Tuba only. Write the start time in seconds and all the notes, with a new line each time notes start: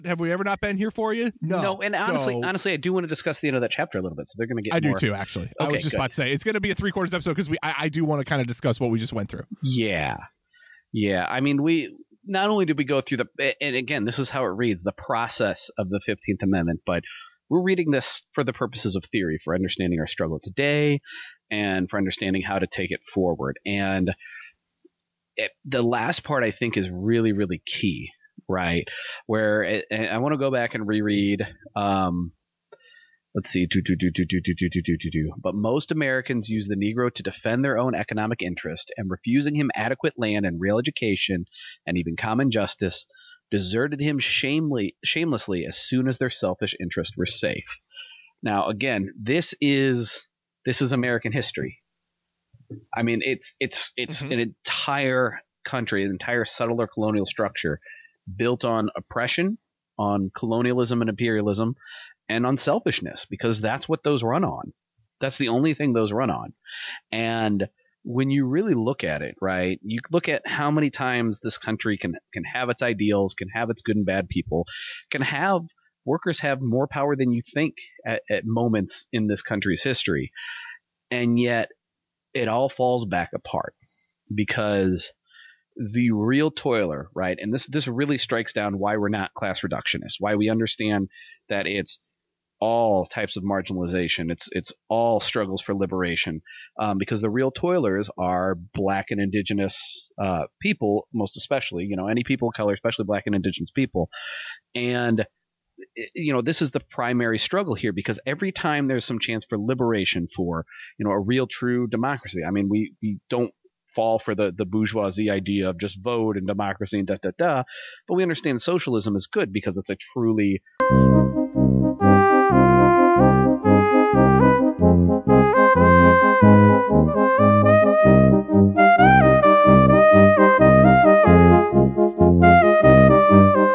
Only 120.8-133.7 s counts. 120.90 C2
121.56 C2
122.02 G2
122.50 C2
123.16 C2
123.65 G2
124.13 C2
124.80 F2
125.27 C2
125.75 F2
126.42 G#2
126.91 D#2
127.39 G#2
128.05 C2
128.54 G2
128.99 C2
129.66 C2
130.13 G2
130.60 C2
131.27 F2
131.72 C2
132.20 F2
132.84 C2
133.31 G2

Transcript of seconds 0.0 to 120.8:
Have we ever not been here for you? No. no, and honestly, So- honestly, I do want to discuss the end of that chapter a little bit. So they're going to get. I do too. Actually, I was just good. about to say it's going to be a three quarters episode because we. I, I do want to kind of discuss what we just went through. Yeah, yeah. I mean, we not only did we go through the, and again, this is how it reads: the process of the Fifteenth Amendment, but we're reading this for the purposes of theory, for understanding our struggle today, and for understanding how to take it forward. And it, the last part, I think, is really, really key, right? Where it, I want to go back and reread. Um, let's see, do, do, do, do, do, do, do, do, do, do, do. But most Americans use the Negro to defend their own economic interest, and refusing him adequate land and real education, and even common justice, deserted him shamely, shamelessly as soon as their selfish interests were safe. Now, again, this is this is American history. I mean, it's it's it's mm-hmm. an entire country, an entire settler colonial structure built on oppression, on colonialism and imperialism, and on selfishness, because that's what those run on. That's the only thing those run on. And when you really look at it, right, you look at how many times this country can can have its ideals, can have its good and bad people, can have workers have more power than you think at, at moments in this country's history. And yet it all falls back apart because the real toiler, right? And this this really strikes down why we're not class reductionists, why we understand that it's all types of marginalization. It's it's all struggles for liberation, um, because the real toilers are black and indigenous uh, people, most especially. You know, any people of color, especially black and indigenous people, and you know this is the primary struggle here because every time there's some chance for liberation for you know a real true democracy i mean we we don't fall for the the bourgeoisie idea of just vote and democracy and da da da but we understand socialism is good because it's a truly